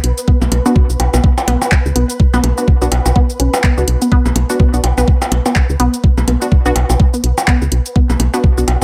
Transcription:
Already playing: synth texture B4
0.04 fm bass B1, closed hi-hat
0.18 closed hi-hat, shaker
0.28 synth arpeggio sound B3, kick
0.42 fm bass B1, percussion blips, shaker
0.52 fm bass B1, closed hi-hat, percussion blips
0.66 synth stab B3 D4 F#4, synth arpeggio sound B3, shaker
0.76 kick
0.90 fm bass B1, shaker
1.00 fm bass B1, closed hi-hat, percussion blips
1.14 fm bass B1, synth arpeggio sound B3, percussion blips, shaker
1.24 kick
1.38 percussion blips, shaker
1.48 fm bass B1, synth arpeggio sound B3, closed hi-hat, percussion blips
1.62 percussion blips, shaker
1.72 kick, clap
1.86 fm bass C#2, shaker
1.96 fm bass B1, synth arpeggio sound B3, closed hi-hat
2.10 closed hi-hat, shaker
2.20 kick
2.34 fm bass B1, synth arpeggio sound B3, percussion blips, shaker
2.44 fm bass B1, closed hi-hat, percussion blips
2.58 synth stab B3 D4 F#4, shaker
2.68 kick
2.82 fm bass B1, synth stab B3 D4 F#4, synth arpeggio sound B3, shaker
2.92 fm bass B1, closed hi-hat, percussion blips
3.06 fm bass B1, percussion blips, shaker
3.16 synth arpeggio sound B3, kick
3.30 shaker
3.40 fm bass B1, synth arpeggio sound C#4, closed hi-hat
3.54 percussion blips, shaker
3.64 synth arpeggio sound B3, kick, clap
3.78 fm bass C#2, synth stab B3 D4 F#4, shaker
3.88 fm bass B1, closed hi-hat
4.02 synth arpeggio sound B3, closed hi-hat, shaker
4.12 synth arpeggio sound B3, kick
4.26 fm bass B1, percussion blips, shaker
4.36 fm bass B1, closed hi-hat, percussion blips
4.50 synth stab B3 D4 F#4, shaker
4.60 synth arpeggio sound B3, kick
4.74 fm bass B1, synth stab B3 D4 F#4, shaker
4.84 fm bass B1, closed hi-hat, percussion blips
4.98 fm bass B1, synth arpeggio sound B3, percussion blips, shaker
5.08 kick
5.22 percussion blips, shaker
5.32 fm bass B1, closed hi-hat, percussion blips
5.46 synth arpeggio sound B3, percussion blips, shaker
5.56 kick, clap
5.70 fm bass C#2, shaker
5.80 fm bass B1, synth arpeggio sound B3, closed hi-hat
5.94 closed hi-hat, shaker
6.04 kick
6.18 fm bass B1, percussion blips, shaker
6.28 fm bass B1, synth arpeggio sound B3, closed hi-hat, percussion blips
6.42 synth stab B3 D4 F#4, shaker
6.52 kick
6.66 fm bass B1, synth arpeggio sound B3, synth stab B3 D4 F#4, shaker
6.76 fm bass B1, closed hi-hat, percussion blips
6.90 fm bass B1, percussion blips, shaker
7.00 kick
7.14 synth arpeggio sound B3, shaker
7.24 fm bass B1, closed hi-hat
7.38 percussion blips, shaker
7.48 synth arpeggio sound B3, kick, clap
7.62 fm bass C#2, shaker
7.72 fm bass B1, closed hi-hat
7.86 closed hi-hat, shaker
7.96 synth arpeggio sound B3, kick
8.10 fm bass B1, percussion blips, shaker
8.20 fm bass B1, closed hi-hat, percussion blips
8.34 synth arpeggio sound B3, synth stab B3 D4 F#4, shaker
8.44 kick
8.58 fm bass B1, synth stab B3 D4 F#4, shaker
8.68 fm bass B1, closed hi-hat, percussion blips

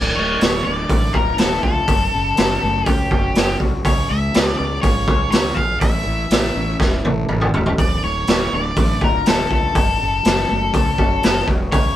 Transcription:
Already playing: fingered electric bass D1, steel-string acoustic guitar D2
0.16 fingered electric bass D1, steel-string acoustic guitar A2, lead electric guitar C#5
0.41 fingered electric bass D1, steel-string acoustic guitar A2, snare, open hi-hat
0.65 fingered electric bass D1, steel-string acoustic guitar D3, lead electric guitar D5
0.89 fingered electric bass A1, steel-string acoustic guitar A3, kick, open hi-hat
1.13 fingered electric bass D1, steel-string acoustic guitar F4, lead electric guitar A#4, kick
1.38 fingered electric bass D1, steel-string acoustic guitar A3, lead electric guitar A4, snare, open hi-hat
1.63 fingered electric bass C#2, steel-string acoustic guitar F4, lead electric guitar A4, kick
1.88 fingered electric bass F#1, steel-string acoustic guitar F#2, kick, open hi-hat
2.14 fingered electric bass F#1, steel-string acoustic guitar C#3
2.37 fingered electric bass F#1, steel-string acoustic guitar F#3, snare, open hi-hat
2.63 fingered electric bass F#1, steel-string acoustic guitar A3
2.86 fingered electric bass C#2, steel-string acoustic guitar C#4, lead electric guitar G4, kick, open hi-hat
3.11 fingered electric bass F#1, steel-string acoustic guitar F#4, kick
3.35 fingered electric bass F#1, steel-string acoustic guitar C#4, snare, open hi-hat
3.60 fingered electric bass C2, steel-string acoustic guitar F#4, kick
3.85 fingered electric bass C#2, steel-string acoustic guitar C#3, lead electric guitar C#5, kick, open hi-hat
4.09 fingered electric bass C#2, steel-string acoustic guitar G#3, lead electric guitar E5
4.34 fingered electric bass C#2, steel-string acoustic guitar G#3, snare, open hi-hat
4.57 fingered electric bass C#2, steel-string acoustic guitar C#4, lead electric guitar D5
4.82 fingered electric bass G#1, steel-string acoustic guitar F4, lead electric guitar C#5, kick, open hi-hat
5.08 fingered electric bass C#2, steel-string acoustic guitar G#4, kick
5.31 fingered electric bass C#2, steel-string acoustic guitar F4, lead electric guitar C#5, snare, open hi-hat
5.54 fingered electric bass A#1, steel-string acoustic guitar G#4, lead electric guitar F5, kick
5.80 fingered electric bass A1, steel-string acoustic guitar A2, lead electric guitar E5, kick, open hi-hat
6.06 fingered electric bass A1, steel-string acoustic guitar E3
6.30 fingered electric bass A1, steel-string acoustic guitar A3, snare, open hi-hat
6.56 fingered electric bass A1, steel-string acoustic guitar C#4
6.80 fingered electric bass E1, steel-string acoustic guitar E4, kick, snare
7.05 fingered electric bass A1, steel-string acoustic guitar A4, high tom
7.29 fingered electric bass A1, steel-string acoustic guitar E4, mid tom
7.41 mid tom
7.54 fingered electric bass E1, steel-string acoustic guitar A4, floor tom
7.66 floor tom
7.78 fingered electric bass D1, steel-string acoustic guitar D2, lead electric guitar D5, kick, open hi-hat
8.03 fingered electric bass D1, steel-string acoustic guitar A2, lead electric guitar C#5
8.27 fingered electric bass D1, steel-string acoustic guitar A2, snare, open hi-hat
8.53 fingered electric bass D1, steel-string acoustic guitar D3, lead electric guitar D5
8.76 fingered electric bass A1, steel-string acoustic guitar A3, kick, open hi-hat
9.01 fingered electric bass D1, steel-string acoustic guitar F4, lead electric guitar A#4, kick
9.26 fingered electric bass D1, steel-string acoustic guitar A3, lead electric guitar A4, snare, open hi-hat
9.51 fingered electric bass C#2, steel-string acoustic guitar F4, lead electric guitar A4, kick
9.75 fingered electric bass F#1, steel-string acoustic guitar F#2, kick, open hi-hat
10.01 fingered electric bass F#1, steel-string acoustic guitar C#3
10.25 fingered electric bass F#1, steel-string acoustic guitar F#3, snare, open hi-hat
10.49 fingered electric bass F#1, steel-string acoustic guitar A3
10.74 fingered electric bass C#2, steel-string acoustic guitar C#4, kick, open hi-hat
10.98 fingered electric bass F#1, steel-string acoustic guitar F#4, kick
11.23 fingered electric bass F#1, steel-string acoustic guitar C#4, snare, open hi-hat
11.47 fingered electric bass E1, steel-string acoustic guitar F#4, kick
11.72 fingered electric bass C#2, steel-string acoustic guitar C#3, lead electric guitar C#5, kick, open hi-hat

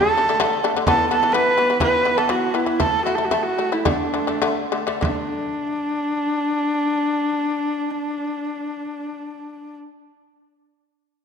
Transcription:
Already playing: shamisen D3 A3, horsehead fiddle A4
0.17 shamisen D3 A3
0.29 shamisen D3 A3, frame drum
0.40 shamisen D3 A3, frame drum
0.64 shamisen D3 A3
0.75 shamisen D3 A3, frame drum
0.87 shamisen E3 B3, horsehead fiddle A4, frame drum
1.11 shamisen E3 B3, horsehead fiddle A4
1.22 shamisen E3 B3, frame drum
1.32 shamisen E3 B3, horsehead fiddle B4, frame drum
1.58 shamisen E3 B3
1.70 shamisen E3 B3
1.80 shamisen E3 B3, horsehead fiddle B4, frame drum
2.05 shamisen E3 B3
2.18 shamisen E3 B3, horsehead fiddle A4, frame drum
2.29 shamisen E3 B3, horsehead fiddle F#4, frame drum
2.54 shamisen E3 B3, horsehead fiddle E4
2.66 shamisen E3 B3, frame drum
2.80 shamisen A3 E4, horsehead fiddle A4, frame drum
3.05 shamisen A3 E4, horsehead fiddle F#4
3.15 shamisen A3 E4, horsehead fiddle A4, frame drum
3.25 horsehead fiddle F#4
3.31 shamisen A3 E4, horsehead fiddle A4, frame drum
3.43 horsehead fiddle F#4
3.58 shamisen A3 E4
3.72 shamisen A3 E4, horsehead fiddle E4
3.85 shamisen D3 A3, horsehead fiddle D4, frame drum
4.14 shamisen D3 A3
4.27 shamisen D3 A3, frame drum
4.42 shamisen D3 A3, frame drum
4.72 shamisen D3 A3
4.87 shamisen D3 A3, frame drum
5.01 shamisen D3 A3, horsehead fiddle D4, frame drum

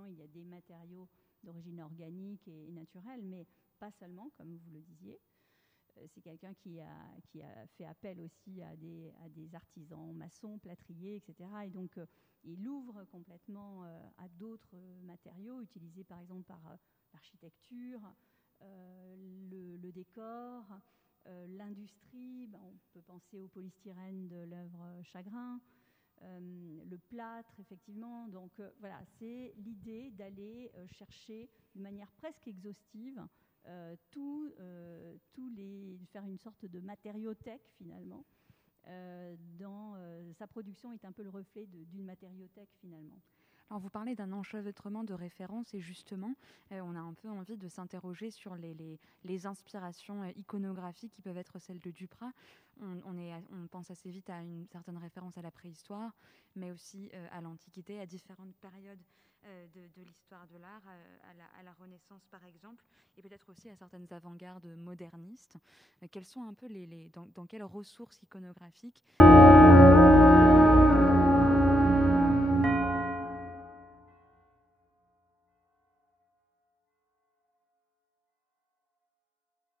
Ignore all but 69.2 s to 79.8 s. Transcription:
Already playing: synth drone A#1 F2, ambient pad C#4 F4 A#4 C#5, duduk D#4, tubular bells G#4
69.73 duduk C#4
69.97 duduk D#4
70.92 duduk C#4
72.64 tubular bells F4

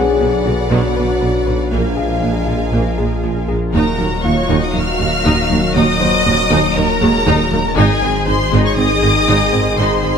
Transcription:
Already playing: detuned saw bass B1, trombone section D3 F#3, analog synth pad F#3 D4 F#4 B4, felt piano F#4 F#5, french horn section G#4, synth arpeggio sound B4, violin section D5 F#5
0.21 double bass section B1, tuba B1, cello section B2, viola section D3, synth arpeggio sound D4
0.46 double bass section B1, tuba B1, cello section B2, viola section D3, synth arpeggio sound F#4
0.71 tuba B1, double bass section B1, cello section B2, viola section F#3, synth arpeggio sound B3, french horn section F#4
0.96 tuba B1, double bass section B1, cello section B2, viola section D3, synth arpeggio sound B4
1.21 double bass section B1, tuba B1, cello section B2, viola section D3, synth arpeggio sound B4
1.47 double bass section B1, tuba B1, cello section B2, viola section D3, synth arpeggio sound B4
1.72 detuned saw bass A#1, double bass section A#1, tuba A#1, cello section A#2, trombone section F3 G#3, analog synth pad F3 F4 G#4 A#4, synth arpeggio sound A#3, viola section A#3, french horn section D4, violin section F5 G#5
1.97 double bass section A#1, tuba A#1, cello section A#2, viola section G#3, synth arpeggio sound G#4, felt piano F5
2.22 double bass section A#1, tuba A#1, cello section A#2, viola section F3, synth arpeggio sound D4
2.47 double bass section A#1, tuba A#1, cello section A#2, viola section G#3, synth arpeggio sound F4
2.72 double bass section A#1, tuba A#1, cello section A#2, viola section A#3, synth arpeggio sound A#3
2.98 double bass section A#1, tuba A#1, cello section A#2, viola section G#3, synth arpeggio sound G#4
3.23 double bass section A#1, tuba A#1, cello section A#2, viola section F3, synth arpeggio sound G#4
3.48 tuba A#1, double bass section A#1, cello section A#2, viola section G#3, synth arpeggio sound G#4
3.73 detuned saw bass D#1, cello section D#2, tuba D#2, double bass section D#2, synth arpeggio sound D#3, trombone section D#3 F#3, analog synth pad F#3 D#4 A#4, french horn section A#3 D#4, viola section D#4 F#4, violin section A#4 A#5
3.98 cello section D#2, tuba D#2, double bass section D#2, synth arpeggio sound F#3, viola section A#3
4.23 tuba D#2, double bass section D#2, cello section D#2, viola section F#3, synth arpeggio sound A#3, felt piano F4 F5, violin section C#5 C#6
4.49 double bass section D#2, tuba D#2, cello section D#2, synth arpeggio sound D#3, viola section D#4
4.62 violin section D#5 D#6
4.74 tuba D#2, cello section D#2, double bass section D#2, synth arpeggio sound F#3, viola section A#3, violin section F5 F6
4.99 cello section D#2, tuba D#2, double bass section D#2, viola section F#3, synth arpeggio sound A#3
5.24 tuba D#2, cello section D#2, double bass section D#2, synth arpeggio sound D#3, viola section D#4
5.50 tuba D#2, cello section D#2, double bass section D#2, synth arpeggio sound F#3, viola section A#3
5.74 tuba D#2, double bass section D#2, cello section D#2, synth arpeggio sound D#3, viola section D#4, violin section D#5 D#6
6.00 tuba D#2, double bass section D#2, cello section D#2, synth arpeggio sound F#3, viola section A#3, felt piano C5
6.25 tuba D#2, double bass section D#2, cello section D#2, viola section F#3, synth arpeggio sound A#3
6.50 tuba D#2, double bass section D#2, cello section D#2, synth arpeggio sound D#3, viola section D#4
6.76 tuba D#2, double bass section D#2, cello section D#2, synth arpeggio sound F#3, viola section A#3, violin section A#4 A#5
7.01 tuba D#2, double bass section D#2, cello section D#2, viola section F#3, felt piano G#3 G#4, synth arpeggio sound A#3
7.26 tuba D#2, double bass section D#2, cello section D#2, synth arpeggio sound D#3, viola section D#4
7.51 tuba D#2, cello section D#2, double bass section D#2, synth arpeggio sound F#3, viola section A#3
7.76 tuba G#1, double bass section G#1, detuned saw bass G#1, cello section G#2, trombone section D#3 G#3, analog synth pad D#3 D#4 G#4 C5, synth arpeggio sound G#3, french horn section C4 D#4, viola section D#4 G#4, violin section G#4 G#5
8.02 double bass section G#1, tuba G#1, cello section G#2, synth arpeggio sound C4, viola section C4
8.27 tuba G#1, double bass section G#1, cello section G#2, viola section G#3, synth arpeggio sound D#4, violin section C5 C6
8.52 tuba G#1, double bass section G#1, cello section G#2, synth arpeggio sound G#3, viola section D#4
8.64 violin section C#5 C#6
8.76 tuba G#1, double bass section G#1, cello section G#2, viola section C4, synth arpeggio sound C4, violin section D#5 D#6
9.03 tuba G#1, double bass section G#1, cello section G#2, viola section G#3, synth arpeggio sound D#4, felt piano A#4
9.28 tuba G#1, double bass section G#1, cello section G#2, synth arpeggio sound G#3, viola section D#4
9.53 tuba G#1, double bass section G#1, cello section G#2, synth arpeggio sound C4, viola section C4
9.78 tuba G#1, double bass section G#1, cello section G#2, synth arpeggio sound G#3, viola section D#4, violin section C5 C6
10.04 tuba G#1, double bass section G#1, cello section G#2, synth arpeggio sound C4, viola section C4

